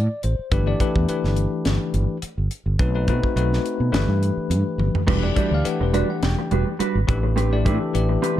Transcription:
Already playing: D5
0.23 A1 C5, closed hi-hat
0.39 muted fretless electric bass stroke
0.52 G1 E3 A3 D4 G4 B4, kick, closed hi-hat
0.66 E3 A3 D4 G4 D5
0.80 E3 A3 D4 G4 B4, kick, closed hi-hat
0.96 E2, kick
1.08 E3 A3 D4 G4 B4, muted fretless electric bass stroke, closed hi-hat
1.24 G1, snare
1.36 closed hi-hat
1.65 G1, snare, closed hi-hat
1.94 G1, closed hi-hat
2.22 muted fretless electric bass stroke, closed hi-hat
2.38 G1
2.51 closed hi-hat
2.66 G1
2.79 B1 A3 C4 D#4 F#4 B4, kick, closed hi-hat
2.95 A3 C4 D#4 F#4 B4
3.08 B2 A3 C4 D#4 F#4 B4, kick, closed hi-hat
3.23 kick
3.36 B1 A3 C4 D#4 F#4 B4, closed hi-hat
3.53 snare
3.66 closed hi-hat
3.80 B2
3.92 G1 E3 A3 D4 G4 B4, snare, closed hi-hat
4.08 G2
4.23 closed hi-hat
4.37 muted fretless electric bass stroke
4.50 G2, closed hi-hat
4.78 G1, high tom
4.95 floor tom
5.07 E1 E3 G3 A3 D4 F#4 G4 B4, kick, crash
5.23 E3 A3 D4 G4 D5
5.35 E3 G3 A3 D4 F#4 G4 B4 D5 G5, kick, closed hi-hat
5.51 D2 F5, muted clean electric guitar stroke
5.64 E3 A3 D4 G4 B4 F#5, closed hi-hat
5.81 E1 B4, muted clean electric guitar stroke
5.93 G3 D4 F#4 B4 D5, closed hi-hat
6.10 F#5, muted clean electric guitar stroke
6.23 E1 G5, muted clean electric guitar stroke, snare, closed hi-hat
6.38 muted clean electric guitar stroke
6.51 E1 G3 D4 F#4 B4, closed hi-hat
6.67 muted clean electric guitar stroke
6.79 G3 D4 F#4 B4, muted fretless electric bass stroke, closed hi-hat
6.95 G#1
7.07 A1 E3 A3 D4 G4 B4, muted clean electric guitar stroke, kick, closed hi-hat
7.23 muted clean electric guitar stroke
7.36 C4 D4 G4 B4, closed hi-hat
7.52 E3 A3 D4 G4 D5
7.65 A2 E3 A3 C4 D4 G4 A4 B4, kick, closed hi-hat
7.80 muted clean electric guitar stroke
7.94 A1 E3 A3 D4 G4 B4 E5, closed hi-hat
8.09 muted clean electric guitar stroke
8.22 C4 D4 G4 B4, closed hi-hat

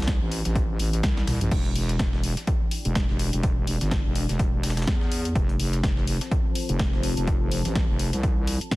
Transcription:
Already playing: C2 A3 E4 C5
0.02 snare, closed hi-hat
0.07 kick, snare, closed hi-hat
0.21 A1
0.31 closed hi-hat, open hi-hat
0.45 A1, snare, closed hi-hat
0.55 kick, closed hi-hat
0.79 A1, closed hi-hat, open hi-hat
0.93 closed hi-hat
1.03 C2, kick, snare, closed hi-hat, high tom
1.17 snare
1.27 snare, closed hi-hat, open hi-hat, mid tom
1.41 A1, closed hi-hat, mid tom
1.51 E1 D5 G5, kick, closed hi-hat, crash
1.65 closed hi-hat
1.75 closed hi-hat, open hi-hat
1.89 snare, closed hi-hat
1.99 E1, kick, snare, closed hi-hat
2.13 snare
2.23 closed hi-hat, open hi-hat
2.37 snare, closed hi-hat
2.47 kick, closed hi-hat
2.71 closed hi-hat, open hi-hat
2.85 E1, closed hi-hat
2.95 kick, snare, closed hi-hat
3.09 E1, snare
3.19 closed hi-hat, open hi-hat
3.33 E1, closed hi-hat
3.43 kick, closed hi-hat
3.67 E1, closed hi-hat, open hi-hat
3.81 G1, snare, closed hi-hat
3.91 kick, snare, closed hi-hat
4.05 E1
4.15 closed hi-hat, open hi-hat
4.29 E1, snare, closed hi-hat
4.39 kick, closed hi-hat
4.63 E1, snare, closed hi-hat, open hi-hat
4.70 snare, closed hi-hat
4.77 snare, closed hi-hat
4.82 snare, closed hi-hat
4.87 E2, kick, snare, closed hi-hat
5.01 snare
5.12 closed hi-hat, open hi-hat
5.25 closed hi-hat
5.35 F1 F4 C5 A5, kick, closed hi-hat
5.49 closed hi-hat
5.60 closed hi-hat, open hi-hat
5.73 snare, closed hi-hat
5.83 F1, kick, snare, closed hi-hat
5.97 snare
6.07 closed hi-hat, open hi-hat
6.21 snare, closed hi-hat
6.31 kick, closed hi-hat
6.55 closed hi-hat, open hi-hat
6.69 F1, closed hi-hat
6.79 kick, snare, closed hi-hat
6.93 F1, snare
7.03 closed hi-hat, open hi-hat
7.17 F1, closed hi-hat
7.27 kick, closed hi-hat
7.51 F1, closed hi-hat, open hi-hat
7.65 A1, snare, closed hi-hat
7.75 kick, snare, closed hi-hat
7.89 F1
7.99 closed hi-hat, open hi-hat
8.13 C2, snare, closed hi-hat
8.23 kick, closed hi-hat
8.47 closed hi-hat, open hi-hat
8.61 closed hi-hat
8.71 kick, snare, closed hi-hat

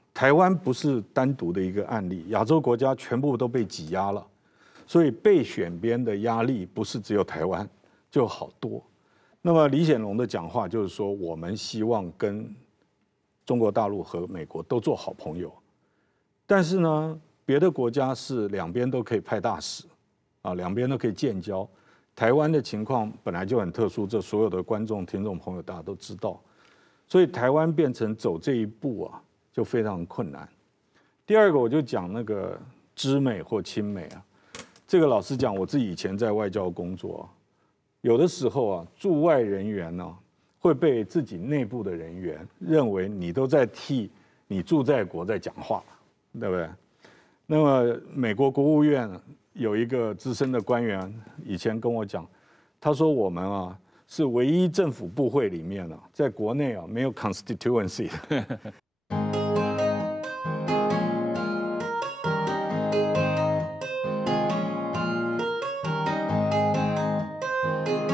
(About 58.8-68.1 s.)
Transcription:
59.10 G#2 D#3 G#3 C4 D#4 G#4
59.33 G#4
59.55 G#2 D#3 G#3 C4 D#4 G#4
59.78 D#4
59.99 muted steel-string acoustic guitar stroke
60.23 C5
60.44 D#3 G#3 C4 F4
60.67 C3 D#3 G#3 C4 F4 G#4
60.89 A#2 F3 G#3 C#4 F4
61.34 A#2 F3 G#3 C#4 F4
61.80 A#4, muted steel-string acoustic guitar stroke
62.02 C#5
62.24 D#3 G3 C#4 G4 A#4
62.47 G3 C#4 D#4 G4
62.69 G#2 D#3 G#3 C4 D#4 G#4
62.92 G#4
63.14 G#2 D#3 G#3 C4 D#4 G#4
63.37 D#4
63.60 muted steel-string acoustic guitar stroke
63.81 C5
64.03 D#3 G#3 C4 F4
64.26 C3 D#3 G#3 C4 F4 G#4
64.48 A#2 F3 G#3 C#4 F4
64.93 A#2 F3 G#3 C#4 F4
65.38 A#4, muted steel-string acoustic guitar stroke
65.62 C#5
65.83 D#3 G3 C#4 G4 A#4
66.06 G3 C#4 D#4 G4
66.28 G#2 D#3 G#3 C4 D#4 G#4
66.52 G#4
66.73 G#2 D#3 G#3 C4 D#4 G#4
66.96 D#4
67.19 muted steel-string acoustic guitar stroke
67.42 C5
67.63 D#3 G#3 C4 F4
67.86 C3 D#3 G#3 C4 F4 G#4
68.08 A#2 F3 G#3 C#4 F4

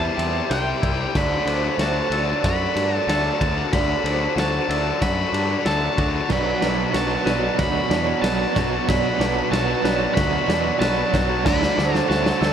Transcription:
Already playing: C3 G3 C4 E4 C5 E5 A5
0.01 C3
0.07 C3 G3
0.14 E2 C3 G3 C4 E5
0.19 G3, ride
0.24 C3
0.30 C3 G3
0.38 C3 G3
0.45 C3 G3
0.49 C2 C5 G5, snare, ride
0.54 C3 G3
0.61 C3 G3
0.68 C3 G3
0.77 C3 G3
0.82 C2 C3 G3 E4, kick, ride
0.92 C3 G3
1.00 C3 G3
1.07 C3 G3
1.14 D2 D3 F#3 A3 D4 F#4 D5 B5, kick, snare, crash
1.22 D3 F#3
1.30 D3 F#3
1.38 D3 F#3
1.46 D2 D3 F#3 D4 C5, ride
1.54 D3 F#3
1.62 D3 F#3
1.69 D3 F#3
1.76 D2 D3 F#3 F#4, snare, ride
1.81 D3 A5
1.86 F#3
1.92 D3 F#3
2.00 D3 F#3
2.08 D2 D3 F#3, ride
2.13 D3 F#3 A4
2.23 D3 F#3
2.31 D3 F#3
2.40 F#2 D3 F#3
2.44 D3 F#3 F#4 B5, kick, snare, ride
2.54 D3 F#3
2.62 D3 F#3
2.70 D3 F#3
2.76 G2 D3 F#3 D4 D5, ride
2.85 D3 F#3
2.94 D3 F#3 A5
3.01 D3 F#3
3.07 D2 D3 F#3 A4 A5, snare, ride
3.17 D3 F#3
3.24 D3 F#3
3.32 D3 F#3
3.40 D2 D3 F#3 F#4, kick, ride
3.48 D3 F#3
3.56 D3 F#3
3.64 D3 F#3
3.72 D2 D3 F#3 D5 B5, kick, snare, ride
3.80 D3 F#3
3.87 D3 F#3
3.95 D3 F#3
4.01 D2 D3 F#3 D4 C5
4.06 ride
4.10 D3 F#3
4.19 D3 F#3
4.25 D3 F#3
4.33 D2 D3 F#3
4.37 D3 F#4 A5, snare, ride
4.43 F#3
4.48 D3 F#3
4.56 D3 F#3
4.64 D3 F#3
4.69 D2 D3 A4 D5, ride
4.75 F#3
4.79 D3 F#3
4.86 D3
4.91 D3 F#3
4.98 F#2 D3 F#3 F#4, kick, snare, ride
5.02 F#3 B5
5.09 D3
5.13 D3 F#3
5.21 D3 F#3
5.29 G2 D3 F#3
5.33 F#3 D4 D5, ride
5.39 D3
5.45 D3 F#3
5.53 D3 F#3
5.60 D3 F#3
5.65 D2 D3 F#3 A4 A5, snare, ride
5.76 D3 F#3
5.84 D3 F#3
5.91 D3 F#3
5.97 D2 D3 F#3 F#4, kick, ride
6.08 D3 F#3
6.16 D3 F#3
6.22 D3 F#3
6.30 B1 B2 F#3 B3 D5 B5, kick, snare, crash
6.39 B2 F#3
6.46 B2 F#3
6.54 B2 F#3
6.62 B1 B2 F#3 D4 B4, snare, ride
6.69 B2 F#3
6.77 B2 F#3
6.86 B2 F#3
6.92 B1 B2 F#3 F#4, snare, ride
6.96 B2 A5
7.02 F#3
7.08 B2 F#3
7.16 B2 F#3
7.22 B1 B2 F#3 B4 D5
7.27 snare, ride
7.32 B2 F#3
7.40 B2 F#3
7.47 B2 F#3
7.55 D2 B2 F#3 F#4, kick, snare, ride
7.60 B2 F#3 B5
7.71 B2 F#3
7.78 B2 F#3
7.86 B2 F#3
7.90 E2 B2 D4 D5, snare, ride
7.94 F#3
8.01 B2 F#3
8.09 B2 F#3
8.16 B2 F#3
8.22 B1 B2 B4 A5, snare, ride
8.26 F#3
8.33 B2 F#3
8.40 B2 F#3
8.47 B2 F#3
8.55 B1 B2 F#3 F#4, kick, snare, ride
8.63 B2 F#3
8.71 B2 F#3
8.78 B2 F#3
8.87 B1 B2 F#3 D5 B5, kick, snare, ride
8.96 B2 F#3
9.04 B2 F#3
9.12 B2 F#3
9.19 B1 B2 F#3 D4 B4, snare, ride
9.27 B2 F#3
9.35 B2 F#3
9.43 B2 F#3
9.50 B1 B2 F#3 F#4 A5, snare, ride
9.58 B2 F#3
9.62 B2
9.67 B2 F#3
9.74 B2 F#3
9.81 B1 B2 F#3 B4 D5
9.85 F#3, snare, ride
9.89 B2
9.96 B2 F#3
10.00 B2
10.05 B2 F#3
10.12 B2 F#3 F#4 B5
10.17 D2 B2 F#3, kick, snare, ride
10.27 B2 F#3
10.32 B2
10.36 B2 F#3
10.43 B2 F#3
10.48 E2 B2 F#3 D4 D5, snare, ride
10.59 B2 F#3
10.67 B2 F#3
10.76 B2 F#3 A5
10.80 B1 B2 F#3 B4, snare, ride
10.91 B2 F#3
10.98 B2 F#3
11.06 B2 F#3
11.12 B1 B2 F#3 F#4, kick, snare, ride
11.22 B2 F#3
11.29 B2 F#3
11.38 B2 F#3
11.44 D2 D3 F#3 A3 D5 B5, kick, snare, crash
11.53 D3 F#3
11.60 D3 F#3, snare
11.68 D3 F#3
11.75 D2 D3 F#3 D4 C5, snare
11.84 D3 F#3
11.91 D3 F#3, snare
11.96 D3 F#3 A5
12.07 D2 D3 F#3 F#4 A5
12.11 D3, snare
12.15 F#3
12.22 D3 F#3, snare
12.29 D3 F#3
12.38 D2 D3 F#3 A4 D5
12.42 D3 F#3, snare

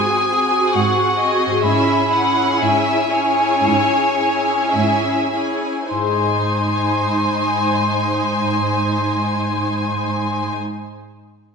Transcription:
Already playing: G#2 G#3 C4 F#4 G#4 C5 G#5 D#6
0.28 C4 F#4 G#4 G#5
0.73 G#2 F#5 C#6
1.18 C4 F#4 G#4 D#5 G#5
1.46 G#2
1.51 G#3
1.55 E4
1.60 C#5 B5
1.64 G#2 C#4 E4 G#4 E5 G#5
2.11 C#4 E4 G#4 F#5 G#5
2.60 G#2 E5 G#5
3.11 C#4 E4 G#4 C#5 G#5
3.64 G#2
4.16 C#4 E4 G#4 G#5
4.72 G#2 E5
5.32 C#4 E4 G#4 G#5
5.90 G#2 D#4 C5 G#5 C6
5.97 G#3
6.05 D#4
6.11 C5
6.18 D#5

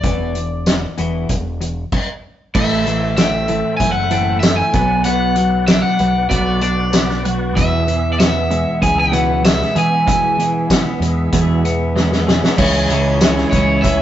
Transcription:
Already playing: D5
0.03 E1 E2 B2 E3, kick, closed hi-hat
0.35 E2 B2, closed hi-hat
0.66 E2 B2, snare, closed hi-hat, tambourine
0.98 E1 E2 B2 E3, closed hi-hat
1.29 E1 E2 B2, kick, closed hi-hat
1.61 E2 B2, closed hi-hat
1.92 kick, crash
2.55 A1 A2 E3 A3 A4 C5 E5, kick, crash
2.86 A2 E3, closed hi-hat
3.17 A2 E3 C4 E5, snare, closed hi-hat, tambourine
3.48 A2 E3 A3, closed hi-hat
3.77 F#1 A2 E4 G#5, kick, closed hi-hat
3.81 E3
3.92 F#5
4.11 A2 E3 A3 C4, closed hi-hat
4.40 A3 E5, snare, closed hi-hat, tambourine
4.44 A2 E3
4.57 G#5
4.73 B1 B2 F#3 B3 B4 D5 F#5, kick, closed hi-hat
5.04 B2 F#3 B3 F#5, closed hi-hat
5.36 B2 F#3, closed hi-hat
5.67 B2 F#3 D4 E5, snare, closed hi-hat, tambourine
5.82 F#5
5.99 B1 B2 F#3 B3, closed hi-hat
6.29 B1 B2 F#3 B3 F#4 D5, kick, closed hi-hat
6.61 B2 F#3 D4 D5, closed hi-hat
6.93 B2 F#3 B3, snare, closed hi-hat, tambourine
7.10 snare
7.25 B2 F#3 F#4, closed hi-hat
7.55 E2 B2 E3 G#4 E5, kick, closed hi-hat
7.88 E2 B2 E3, closed hi-hat
8.13 D5
8.19 E2 B2 B3 E5, snare, closed hi-hat, tambourine
8.51 E2 B2 G#3, closed hi-hat
8.82 C#2 E2 B2 G#4 G#5, kick, closed hi-hat
9.00 F#5
9.12 E2 B2 E3 B3, closed hi-hat
9.43 E2 B2 G#3 E5, snare, closed hi-hat, tambourine
9.62 snare
9.75 E2 B2 E3 G#4 G#5, closed hi-hat
10.07 E2 B2 E3, kick, closed hi-hat
10.38 E2 B2 E3, closed hi-hat
10.70 E2 B2 B3, kick, snare, closed hi-hat, tambourine
11.00 E2 B2 G#3, closed hi-hat
11.33 E2 B2 E3 G#4, kick, closed hi-hat
11.65 E2 B2 B3, closed hi-hat
11.96 E2 B2 G#3, snare
12.12 snare
12.27 E2 B2 G#4, snare
12.44 snare
12.57 C#2 C#3 E3 G#3 C#4 E4 G#4 C#5 G#5, kick, crash
12.89 C#2 C#3 E3 G#3 C#4 E4, closed hi-hat
13.20 C#3 E3 G#3 C#4 E4, snare, closed hi-hat, tambourine
13.37 snare
13.51 C#2 C#3 E3 G#3 C#4 E4 C#5, kick, closed hi-hat
13.82 C#2 C#3 E3 G#3 C#4 E4 E5, kick, closed hi-hat

